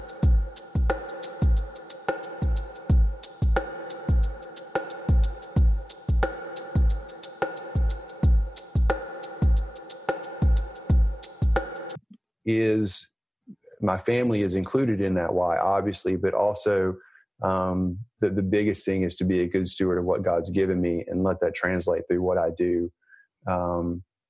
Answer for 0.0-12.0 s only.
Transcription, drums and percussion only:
0.09 cabasa
0.23 kick, cabasa
0.56 cabasa
0.75 kick, cabasa
0.90 snare, cabasa
1.09 cabasa
1.23 cabasa
1.42 kick, cabasa
1.57 cabasa
1.76 cabasa
1.90 cabasa
2.08 snare, cabasa
2.23 cabasa
2.42 kick, cabasa
2.57 cabasa
2.75 cabasa
2.90 kick, cabasa
3.23 cabasa
3.42 kick, cabasa
3.56 snare, cabasa
3.90 cabasa
4.09 kick, cabasa
4.23 cabasa
4.42 cabasa
4.57 cabasa
4.75 snare, cabasa
4.90 cabasa
5.09 kick, cabasa
5.23 cabasa
5.42 cabasa
5.56 kick, cabasa
5.90 cabasa
6.09 kick, cabasa
6.23 snare, cabasa
6.56 cabasa
6.75 kick, cabasa
6.90 cabasa
7.09 cabasa
7.23 cabasa
7.42 snare, cabasa
7.57 cabasa
7.75 kick, cabasa
7.90 cabasa
8.09 cabasa
8.23 kick, cabasa
8.57 cabasa
8.75 kick, cabasa
8.90 snare, cabasa
9.23 cabasa
9.42 kick, cabasa
9.57 cabasa
9.76 cabasa
9.90 cabasa
10.09 snare, cabasa
10.23 cabasa
10.42 kick, cabasa
10.57 cabasa
10.76 cabasa
10.90 kick, cabasa
11.23 cabasa
11.42 kick, cabasa
11.56 snare, cabasa
11.75 cabasa
11.90 cabasa

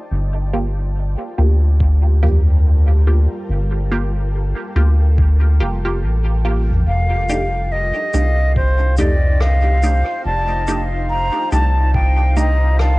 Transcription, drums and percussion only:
1.80 kick
2.23 mid tom
5.18 kick
6.71 mid tom
7.29 shaker
8.14 shaker
8.56 kick
8.97 mid tom, shaker
9.41 cross-stick
9.83 shaker
10.68 shaker
11.52 shaker
11.94 kick
12.37 shaker
12.79 cross-stick

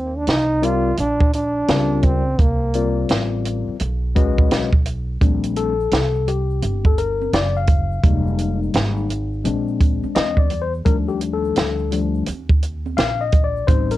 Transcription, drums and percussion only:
0.27 snare, closed hi-hat
0.63 closed hi-hat
0.97 closed hi-hat
1.20 kick
1.33 closed hi-hat
1.68 snare, closed hi-hat
2.03 kick, closed hi-hat
2.39 kick, closed hi-hat
2.74 closed hi-hat
3.09 snare, closed hi-hat
3.45 closed hi-hat
3.80 closed hi-hat
4.16 kick, closed hi-hat
4.38 kick
4.51 snare, closed hi-hat
4.73 kick
4.86 closed hi-hat
5.21 kick, closed hi-hat, shaker
5.43 closed hi-hat, shaker
5.56 closed hi-hat, shaker
5.80 shaker
5.91 snare, closed hi-hat, shaker
6.14 shaker
6.27 closed hi-hat, low conga, shaker
6.50 shaker
6.62 closed hi-hat, high conga, shaker
6.85 kick, shaker
6.98 closed hi-hat
7.22 high conga, shaker
7.33 snare, closed hi-hat, shaker
7.56 shaker
7.67 kick, closed hi-hat, low conga, shaker
7.92 shaker
8.04 kick, closed hi-hat, shaker
8.27 shaker
8.38 closed hi-hat
8.63 shaker
8.74 snare, closed hi-hat, shaker
8.97 shaker
9.09 closed hi-hat, low conga, shaker
9.33 shaker
9.45 closed hi-hat, high conga, shaker
9.68 shaker
9.80 kick, closed hi-hat, shaker
10.04 high conga, shaker
10.15 snare, closed hi-hat, shaker
10.37 kick, shaker
10.50 closed hi-hat, low conga, shaker
10.74 shaker
10.85 kick, closed hi-hat, shaker
11.08 shaker
11.21 closed hi-hat
11.44 shaker
11.56 snare, closed hi-hat, shaker
11.78 shaker
11.91 closed hi-hat, low conga, shaker
12.14 shaker
12.26 closed hi-hat, high conga, shaker
12.49 kick, shaker
12.63 closed hi-hat
12.86 high conga, shaker
12.97 snare, closed hi-hat, shaker
13.20 shaker
13.32 kick, closed hi-hat, low conga, shaker
13.56 shaker
13.68 kick, closed hi-hat, shaker
13.91 closed hi-hat, shaker

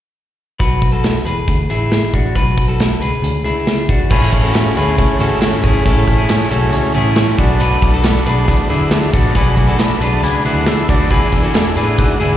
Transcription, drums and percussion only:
0.60 kick, closed hi-hat
0.82 kick, closed hi-hat
1.04 snare, closed hi-hat
1.27 closed hi-hat
1.48 kick, closed hi-hat
1.70 closed hi-hat
1.92 snare, closed hi-hat
2.13 kick, closed hi-hat
2.35 kick, closed hi-hat
2.57 kick, closed hi-hat
2.80 snare, closed hi-hat
3.02 closed hi-hat
3.24 closed hi-hat
3.46 closed hi-hat
3.67 snare, closed hi-hat
3.89 kick, closed hi-hat
4.11 kick, crash
4.33 kick, closed hi-hat
4.54 snare, clap, closed hi-hat
4.77 closed hi-hat
4.98 kick, closed hi-hat
5.20 closed hi-hat
5.42 snare, clap, closed hi-hat
5.64 kick, closed hi-hat
5.86 kick, closed hi-hat
6.08 kick, closed hi-hat
6.29 snare, clap, closed hi-hat
6.51 closed hi-hat
6.73 closed hi-hat
6.94 closed hi-hat
7.16 snare, clap, closed hi-hat
7.38 kick, closed hi-hat
7.60 closed hi-hat
7.82 kick, closed hi-hat
8.04 snare, clap, closed hi-hat
8.26 closed hi-hat
8.48 kick, closed hi-hat
8.70 closed hi-hat
8.91 snare, clap, closed hi-hat
9.13 kick, closed hi-hat
9.35 kick, closed hi-hat
9.57 kick, closed hi-hat
9.79 snare, clap, closed hi-hat
10.01 closed hi-hat
10.23 closed hi-hat
10.45 closed hi-hat
10.66 snare, clap, closed hi-hat
10.89 kick, open hi-hat
11.10 kick, closed hi-hat
11.32 kick, closed hi-hat
11.54 snare, clap, closed hi-hat
11.77 closed hi-hat
11.98 kick, closed hi-hat
12.21 closed hi-hat

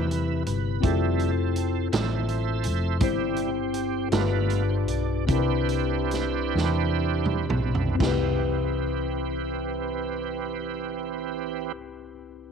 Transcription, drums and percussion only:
0.11 closed hi-hat
0.46 closed hi-hat
0.83 kick, closed hi-hat
1.19 closed hi-hat
1.56 closed hi-hat
1.93 snare, closed hi-hat
2.28 closed hi-hat
2.64 closed hi-hat
3.00 kick, closed hi-hat
3.36 closed hi-hat
3.74 closed hi-hat
4.12 snare, closed hi-hat
4.50 closed hi-hat
4.88 closed hi-hat
5.28 kick, closed hi-hat
5.69 closed hi-hat
6.11 snare, closed hi-hat
6.57 snare
7.26 mid tom
7.50 mid tom
7.75 floor tom
8.00 kick, snare, crash

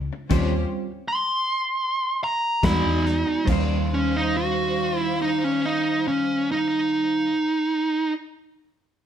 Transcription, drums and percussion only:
0.31 kick, closed hi-hat, crash
2.63 kick, snare, closed hi-hat
3.06 snare
3.48 kick, crash

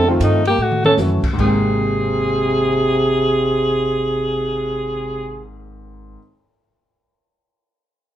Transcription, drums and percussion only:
0.21 kick, hi-hat pedal, ride
0.45 ride
0.71 mid tom
0.85 mid tom
0.97 snare, hi-hat pedal
1.24 kick, crash
1.38 kick, crash
1.65 cymbal swell

